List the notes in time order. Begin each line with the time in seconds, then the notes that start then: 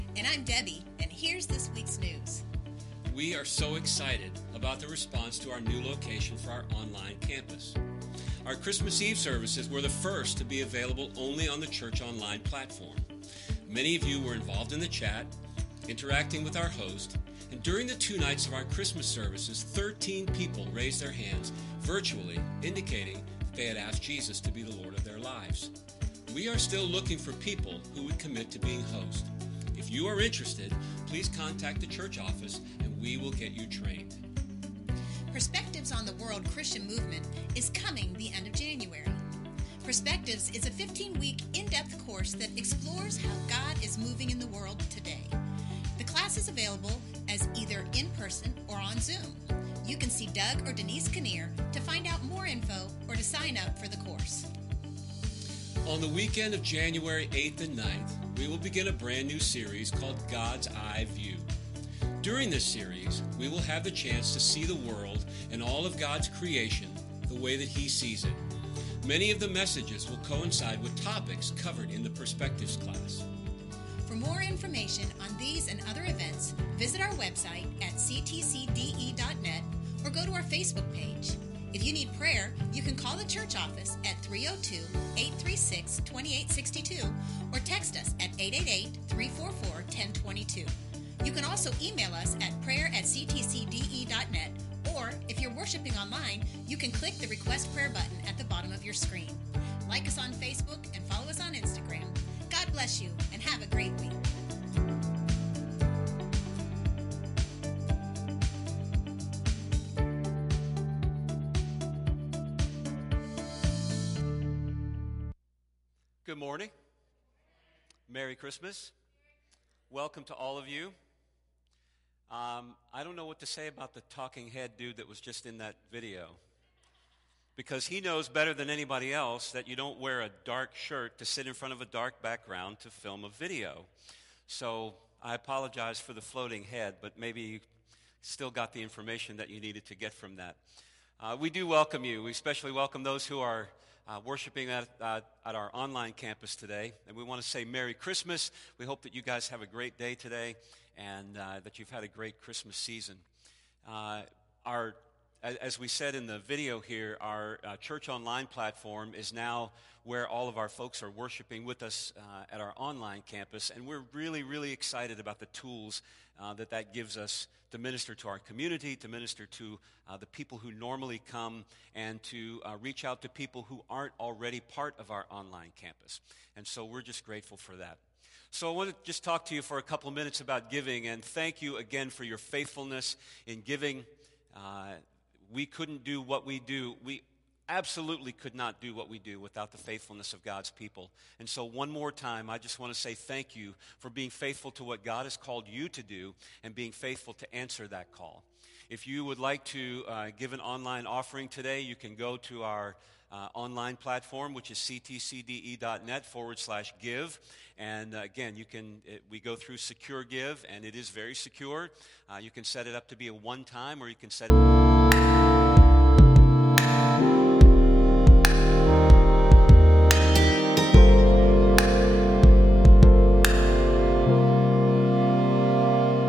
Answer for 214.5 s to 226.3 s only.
Already playing: C2 C3 D3 A#3 D4 E4 A4
215.12 finger snap
215.77 C2, kick
216.18 C3, kick
216.36 kick
216.78 finger snap
217.18 D#3 G3 C4 F4
217.22 G4
217.61 D#1, kick
218.27 D#1, kick
218.45 finger snap
218.85 D#2 D#4
219.10 D#1, kick
219.52 D#1, kick
219.69 D#2, kick
220.11 D#4, finger snap
220.35 G4
220.77 A#4
220.93 G1 C3 G3 A#3 F4 A4 A#4, kick
220.97 C5
221.78 finger snap
222.43 G1, kick
222.85 G1, kick
223.02 G1 G3 F4 A4 A#4 C5, kick
223.45 finger snap
224.26 C3 G3 F4
224.30 A#4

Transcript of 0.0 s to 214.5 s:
And I'm Debbie, and here's this week's news. We are so excited about the response to our new location for our online campus. Our Christmas Eve services were the first to be available only on the Church Online platform. Many of you were involved in the chat, interacting with our host, and during the two nights of our Christmas services, 13 people raised their hands virtually, indicating they had asked Jesus to be the Lord of their lives. We are still looking for people who would commit to being host. If you are interested, please contact the church office and we will get you trained. Perspectives on the World Christian Movement is coming the end of January. Perspectives is a 15 week in depth course that explores how God is moving in the world today. The class is available as either in person or on Zoom. You can see Doug or Denise Kinnear to find out more info or to sign up for the course. On the weekend of January 8th and 9th, we will begin a brand new series called God's Eye View. During this series, we will have the chance to see the world and all of God's creation the way that He sees it. Many of the messages will coincide with topics covered in the Perspectives class. For more information on these and other events, visit our website at ctcde.net or go to our Facebook page. If you need prayer, you can call the church office at 302 836 2862 or text us at 888 344 1022. You can also email us at prayer at ctcde.net or if you're worshiping online, you can click the request prayer button at the bottom of your screen. Like us on Facebook and follow us on Instagram. God bless you and have a great week. Good morning. Merry Christmas. Welcome to all of you. Um, I don't know what to say about the talking head dude that was just in that video. Because he knows better than anybody else that you don't wear a dark shirt to sit in front of a dark background to film a video. So I apologize for the floating head, but maybe you still got the information that you needed to get from that. Uh, we do welcome you. We especially welcome those who are uh, worshiping at, uh, at our online campus today. And we want to say Merry Christmas. We hope that you guys have a great day today and uh, that you've had a great Christmas season. Uh, our as we said in the video here, our uh, church online platform is now where all of our folks are worshiping with us uh, at our online campus, and we're really, really excited about the tools uh, that that gives us to minister to our community, to minister to uh, the people who normally come, and to uh, reach out to people who aren't already part of our online campus. And so we're just grateful for that. So I want to just talk to you for a couple minutes about giving, and thank you again for your faithfulness in giving. Uh, we couldn't do what we do. We absolutely could not do what we do without the faithfulness of God's people. And so, one more time, I just want to say thank you for being faithful to what God has called you to do and being faithful to answer that call. If you would like to uh, give an online offering today, you can go to our uh, online platform, which is ctcde.net forward slash give. And uh, again, you can, it, we go through Secure Give, and it is very secure. Uh, you can set it up to be a one time, or you can set